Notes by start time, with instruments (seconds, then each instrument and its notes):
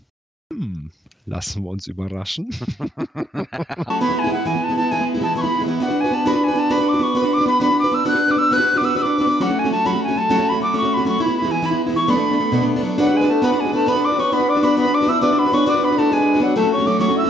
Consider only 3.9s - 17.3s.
Already playing: steel-string acoustic guitar F#3 C#4, tin whistle A5
3.90 steel-string acoustic guitar A3 F#4
4.01 steel-string acoustic guitar E3 G#3 B3 E4, tin whistle B5
4.09 steel-string acoustic guitar G#3 B3 E4
4.19 tin whistle G#5
4.24 steel-string acoustic guitar G#3 B3 E4
4.31 steel-string acoustic guitar E3 G#3 B3 E4, tin whistle F#5
4.45 steel-string acoustic guitar E3 G#3 B3 E4, tin whistle G#5
4.53 steel-string acoustic guitar G#3 B3 E4
4.64 tin whistle A5
4.69 steel-string acoustic guitar G#3 B3 E4
4.76 steel-string acoustic guitar E3 G#3 B3 E4, tin whistle A5
4.91 steel-string acoustic guitar E3 G#3 B3 E4, tin whistle G#5
4.99 steel-string acoustic guitar G#3 B3 E4
5.15 steel-string acoustic guitar G#3 B3 E4
5.21 steel-string acoustic guitar E3 G#3 B3 E4, tin whistle A5
5.36 steel-string acoustic guitar E3 G#3 B3 E4, tin whistle C#6
5.42 steel-string acoustic guitar B3 E4, tin whistle B5
5.46 steel-string acoustic guitar G#3
5.59 steel-string acoustic guitar G#3 B3 E4
5.66 steel-string acoustic guitar E3 G#3 B3 E4
5.80 steel-string acoustic guitar B3 D4 F#4 B4, tin whistle F#5
5.88 steel-string acoustic guitar D4 F#4 B4
6.01 steel-string acoustic guitar B4, tin whistle G#5
6.06 steel-string acoustic guitar D4 F#4
6.11 steel-string acoustic guitar B3 D4 F#4 B4, tin whistle A5
6.25 steel-string acoustic guitar B3 D4 F#4 B4, tin whistle B5
6.33 steel-string acoustic guitar D4 F#4 B4
6.44 tin whistle G#5
6.48 steel-string acoustic guitar D4 F#4 B4
6.55 steel-string acoustic guitar B3 D4 F#4 B4, tin whistle A5
6.70 steel-string acoustic guitar B3 D4 F#4 B4, tin whistle B5
6.78 steel-string acoustic guitar D4 F#4 B4
6.89 steel-string acoustic guitar B4, tin whistle D6
6.94 steel-string acoustic guitar D4 F#4
6.99 steel-string acoustic guitar B3 D4 F#4 B4, tin whistle C#6
7.15 steel-string acoustic guitar B3 D4 F#4 B4, tin whistle B5
7.22 steel-string acoustic guitar D4 F#4 B4
7.34 tin whistle D6
7.38 steel-string acoustic guitar D4 F#4 B4
7.46 steel-string acoustic guitar B3 D4 F#4 B4, tin whistle B5
7.60 steel-string acoustic guitar B3 D4 F#4 B4, tin whistle B5
7.69 steel-string acoustic guitar D4 F#4 B4
7.80 tin whistle D6
7.84 steel-string acoustic guitar D4 F#4 B4
7.92 steel-string acoustic guitar B3 D4 F#4 B4, tin whistle E6
8.05 steel-string acoustic guitar B3 D4 F#4 B4, tin whistle F#6
8.13 steel-string acoustic guitar D4 F#4 B4
8.28 steel-string acoustic guitar D4 F#4 B4, tin whistle D6
8.36 steel-string acoustic guitar B3 D4 F#4 B4, tin whistle E6
8.51 steel-string acoustic guitar B3 D4 F#4 B4, tin whistle F#6
8.58 steel-string acoustic guitar D4 F#4 B4
8.74 steel-string acoustic guitar D4 F#4 B4, tin whistle D6
8.81 steel-string acoustic guitar B3 D4 F#4 B4, tin whistle E6
8.95 steel-string acoustic guitar B3 D4 F#4 B4, tin whistle E6
9.02 steel-string acoustic guitar D4 F#4 B4, tin whistle D6
9.18 steel-string acoustic guitar D4 F#4 B4
9.26 steel-string acoustic guitar B3 D4 F#4 B4
9.40 steel-string acoustic guitar F#3 A3 C#4 F#4, tin whistle F#5
9.48 steel-string acoustic guitar A3 C#4 F#4
9.59 tin whistle G#5
9.64 steel-string acoustic guitar A3 C#4 F#4
9.71 steel-string acoustic guitar F#3 A3 C#4 F#4, tin whistle A5
9.85 steel-string acoustic guitar F#3 A3 C#4 F#4, tin whistle B5
9.93 steel-string acoustic guitar A3 C#4 F#4
10.04 tin whistle G#5
10.08 steel-string acoustic guitar A3 C#4 F#4
10.16 steel-string acoustic guitar F#3 A3 C#4 F#4, tin whistle A5
10.29 steel-string acoustic guitar F#3 A3 C#4 F#4
10.37 steel-string acoustic guitar A3 C#4 F#4
10.49 steel-string acoustic guitar A3 F#4, tin whistle B5
10.54 steel-string acoustic guitar C#4
10.60 steel-string acoustic guitar F#3 A3 C#4 F#4, tin whistle D6
10.73 steel-string acoustic guitar F#3 A3 C#4 F#4
10.78 tin whistle C#6
10.82 steel-string acoustic guitar A3 C#4 F#4
10.94 steel-string acoustic guitar F#4, tin whistle B5
10.98 steel-string acoustic guitar A3 C#4
11.05 steel-string acoustic guitar F#3 A3 C#4 F#4, tin whistle C#6
11.18 steel-string acoustic guitar E3 G#3 B3 E4, tin whistle B5
11.26 steel-string acoustic guitar G#3 B3 E4
11.38 tin whistle B5
11.42 steel-string acoustic guitar G#3 B3 E4
11.48 steel-string acoustic guitar E3 G#3 B3 E4, tin whistle G#5
11.62 steel-string acoustic guitar E3 G#3 B3 E4, tin whistle B5
11.71 steel-string acoustic guitar G#3 B3 E4
11.86 steel-string acoustic guitar G#3 B3 E4
11.94 steel-string acoustic guitar E3 G#3 B3 E4, tin whistle C#6
12.08 steel-string acoustic guitar B2 F#3 A3 B3 D4, tin whistle B5
12.16 steel-string acoustic guitar A3 B3 D4
12.31 steel-string acoustic guitar A3 B3 D4
12.38 steel-string acoustic guitar F#3 A3 B3 D4
12.52 steel-string acoustic guitar B2 F#3 A3 B3 D4
12.61 steel-string acoustic guitar A3 B3 D4
12.76 steel-string acoustic guitar A3 B3 D4
12.83 steel-string acoustic guitar F#3 A3 B3 D4
12.98 tenor saxophone F#3, steel-string acoustic guitar B3 D4 F#4 B4, tin whistle F#5
13.07 steel-string acoustic guitar D4 F#4 B4
13.15 tenor saxophone G#3, tin whistle G#5
13.21 steel-string acoustic guitar D4 F#4 B4
13.28 tenor saxophone A3, steel-string acoustic guitar B3 D4 F#4 B4, tin whistle A5
13.42 steel-string acoustic guitar B3 D4 F#4 B4, tenor saxophone B3, tin whistle B5
13.52 steel-string acoustic guitar D4 F#4 B4
13.60 tenor saxophone G#3, tin whistle G#5
13.65 steel-string acoustic guitar D4 F#4 B4
13.72 tenor saxophone A3, steel-string acoustic guitar B3 D4 F#4 B4, tin whistle A5
13.86 steel-string acoustic guitar B3 D4 F#4 B4, tenor saxophone B3, tin whistle B5
13.95 steel-string acoustic guitar D4 F#4 B4
14.05 tenor saxophone D4, tin whistle D6
14.10 steel-string acoustic guitar D4 F#4 B4
14.17 steel-string acoustic guitar B3 D4 F#4 B4, tenor saxophone C#4, tin whistle C#6
14.32 steel-string acoustic guitar B3 D4 F#4 B4, tenor saxophone B3, tin whistle B5
14.39 steel-string acoustic guitar D4 F#4 B4
14.49 tenor saxophone D4, tin whistle D6
14.55 steel-string acoustic guitar D4 F#4 B4
14.63 steel-string acoustic guitar B3 D4 F#4 B4, tin whistle B5
14.77 steel-string acoustic guitar B3 D4 F#4 B4, tenor saxophone B3, tin whistle B5
14.85 steel-string acoustic guitar D4 F#4 B4
14.94 tenor saxophone D4, tin whistle D6
15.01 steel-string acoustic guitar D4 F#4 B4
15.07 steel-string acoustic guitar B3 D4 F#4 B4, tenor saxophone E4, tin whistle E6
15.21 steel-string acoustic guitar B3 D4 F#4 B4, tenor saxophone D4, tin whistle D6
15.31 steel-string acoustic guitar D4 F#4 B4
15.39 tenor saxophone B3, tin whistle B5
15.45 steel-string acoustic guitar D4 F#4 B4
15.52 steel-string acoustic guitar B3 D4 F#4 B4, tenor saxophone C#4, tin whistle C#6
15.66 steel-string acoustic guitar B3 D4 F#4 B4, tenor saxophone D4, tin whistle D6
15.74 steel-string acoustic guitar D4 F#4 B4
15.83 tenor saxophone B3, tin whistle B5
15.90 steel-string acoustic guitar D4 F#4 B4
15.97 tenor saxophone A3, steel-string acoustic guitar B3 D4 F#4 B4, tin whistle A5
16.10 tenor saxophone G#3, steel-string acoustic guitar B3 D4 F#4 B4, tin whistle G#5
16.18 steel-string acoustic guitar D4 F#4 B4
16.34 steel-string acoustic guitar D4 F#4 B4
16.40 tenor saxophone F#3, steel-string acoustic guitar B3 D4 F#4 B4, tin whistle F#5
16.56 steel-string acoustic guitar F#3 A3 C#4 F#4, tenor saxophone A3, tin whistle A5
16.63 steel-string acoustic guitar A3 C#4 F#4
16.72 tenor saxophone C#4, tin whistle C#6
16.78 steel-string acoustic guitar A3 C#4 F#4
16.85 steel-string acoustic guitar F#3 A3 C#4 F#4, tin whistle D6
16.99 steel-string acoustic guitar F#3 A3 C#4 F#4, tenor saxophone C#4, tin whistle C#6
17.09 steel-string acoustic guitar A3 C#4 F#4
17.17 tenor saxophone E4, tin whistle E6
17.24 steel-string acoustic guitar A3 C#4 F#4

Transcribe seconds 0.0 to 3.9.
Hm, lassen wir uns überraschen.